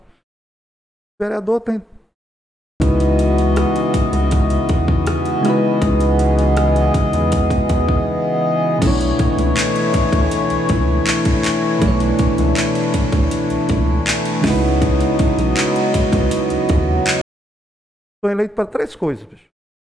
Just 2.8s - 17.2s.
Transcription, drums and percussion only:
2.82 kick, closed hi-hat
3.00 closed hi-hat
3.19 closed hi-hat
3.38 closed hi-hat
3.56 cross-stick, closed hi-hat
3.76 closed hi-hat
3.94 kick, closed hi-hat
4.13 closed hi-hat
4.31 kick, closed hi-hat
4.50 closed hi-hat
4.69 kick, closed hi-hat
4.88 kick
5.07 cross-stick, closed hi-hat
5.25 closed hi-hat
5.45 cross-stick, closed hi-hat
5.82 kick, closed hi-hat
6.00 closed hi-hat
6.19 closed hi-hat
6.39 closed hi-hat
6.57 cross-stick, closed hi-hat
6.76 closed hi-hat
6.94 kick, closed hi-hat
7.13 closed hi-hat
7.32 kick, closed hi-hat
7.50 kick, closed hi-hat
7.69 kick, closed hi-hat
7.89 kick
8.82 kick, closed hi-hat, crash
9.01 closed hi-hat
9.19 kick, closed hi-hat
9.39 closed hi-hat
9.57 clap, closed hi-hat
9.76 closed hi-hat
9.94 kick, closed hi-hat
10.13 kick, closed hi-hat
10.31 closed hi-hat
10.50 closed hi-hat
10.69 kick, closed hi-hat
11.06 clap, closed hi-hat
11.25 kick, closed hi-hat
11.44 clap, closed hi-hat
11.82 kick, closed hi-hat
12.00 closed hi-hat
12.19 kick, closed hi-hat
12.38 closed hi-hat
12.56 clap, closed hi-hat
12.75 closed hi-hat
12.94 kick, closed hi-hat
13.12 kick, closed hi-hat
13.31 closed hi-hat
13.50 closed hi-hat
13.69 kick, closed hi-hat
14.07 clap, closed hi-hat
14.25 closed hi-hat
14.44 kick, clap, open hi-hat
14.82 kick, closed hi-hat
15.01 closed hi-hat
15.19 kick, closed hi-hat
15.39 closed hi-hat
15.57 clap, closed hi-hat
15.76 closed hi-hat
15.94 kick, closed hi-hat
16.13 kick, closed hi-hat
16.31 closed hi-hat
16.50 closed hi-hat
16.69 kick, closed hi-hat
17.07 clap, closed hi-hat

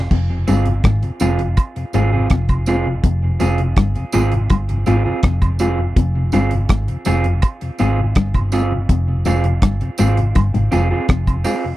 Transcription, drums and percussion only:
0.11 kick, crash
0.48 closed hi-hat, tambourine
0.66 closed hi-hat
0.84 kick, cross-stick, closed hi-hat
1.03 closed hi-hat
1.20 closed hi-hat, tambourine
1.39 closed hi-hat
1.57 kick, closed hi-hat, high woodblock
1.76 closed hi-hat
1.93 closed hi-hat, tambourine
2.30 kick, cross-stick, closed hi-hat
2.49 kick, closed hi-hat, high woodblock
2.66 closed hi-hat, tambourine
3.04 kick, closed hi-hat
3.40 closed hi-hat, tambourine
3.58 closed hi-hat
3.76 kick, cross-stick, closed hi-hat
3.96 closed hi-hat
4.12 closed hi-hat, tambourine
4.32 closed hi-hat
4.50 kick, closed hi-hat, high woodblock
4.69 closed hi-hat
4.86 closed hi-hat, tambourine
5.23 kick, cross-stick, closed hi-hat
5.42 kick, closed hi-hat, high woodblock
5.59 closed hi-hat, tambourine
5.96 kick, closed hi-hat
6.32 closed hi-hat, tambourine
6.51 closed hi-hat
6.69 kick, cross-stick, closed hi-hat
6.88 closed hi-hat
7.05 closed hi-hat, tambourine
7.24 closed hi-hat
7.42 kick, closed hi-hat, high woodblock
7.61 closed hi-hat
7.78 closed hi-hat, tambourine
8.15 kick, cross-stick, closed hi-hat
8.34 kick, closed hi-hat, high woodblock
8.52 closed hi-hat, tambourine
8.89 kick, closed hi-hat
9.25 closed hi-hat, tambourine
9.44 closed hi-hat
9.62 kick, cross-stick, closed hi-hat
9.81 closed hi-hat
9.98 closed hi-hat, tambourine
10.17 closed hi-hat
10.35 kick, closed hi-hat, high woodblock
10.55 closed hi-hat
10.72 closed hi-hat, tambourine
11.09 kick, cross-stick, closed hi-hat
11.27 kick, closed hi-hat, high woodblock
11.44 open hi-hat, tambourine

